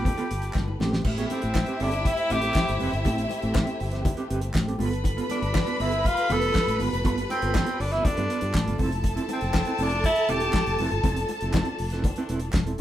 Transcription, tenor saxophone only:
Already playing: G4
1.31 C4
1.82 D4
2.07 E4
2.32 G4
5.31 D4
5.81 E4
6.06 F4
6.32 A4
7.31 C4
7.80 D4
7.92 E4
8.04 D4
9.33 C4
9.82 D4
10.06 E4
10.30 G4

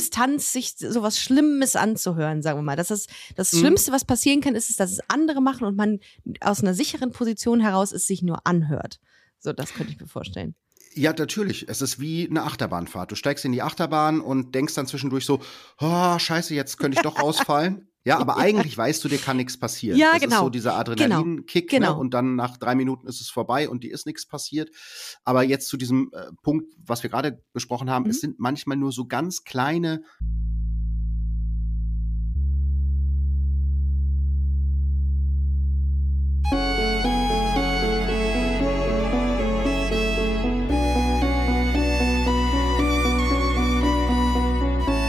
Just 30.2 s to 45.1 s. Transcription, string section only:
36.52 C#3 F#3 E4 G#4 A4
40.69 B3 D4 F#4
44.87 A3 E4 F#4

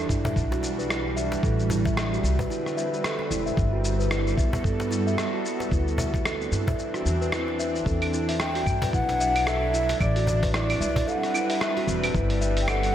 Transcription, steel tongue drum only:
0.09 E4
0.25 E5
0.51 F#4
0.79 B4
0.90 E4
1.16 E5
1.43 A4
1.70 E4
1.86 E5
2.12 F#4
2.39 B4
2.50 E4
2.77 E5
3.04 A4
3.31 E4
3.46 E5
3.73 F#4
3.99 B4
4.11 E4
4.37 E5
4.64 A4
4.91 E4
5.07 E5
5.33 F#4
5.60 B4
5.71 E4
5.98 E5
6.25 A4
6.52 E4
6.68 E5
6.95 F#4
7.21 B4
7.33 E4
7.59 E5
7.86 A4
8.13 E4
8.29 E5
8.56 F#4
8.82 B4
8.94 E4
9.20 E5
9.47 A4
9.74 E4
9.89 E5
10.16 F#4
10.43 B4
10.54 E4
10.81 E5
11.08 A4
11.34 E4
11.50 E5
11.77 F#4
12.03 B4
12.15 E4
12.41 E5
12.68 A4

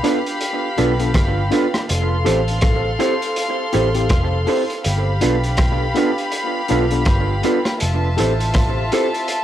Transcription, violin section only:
Already playing: G4 F5 B5
1.90 A4 F5 C6
4.85 G4 F5 B5
7.81 F4 E5 A5

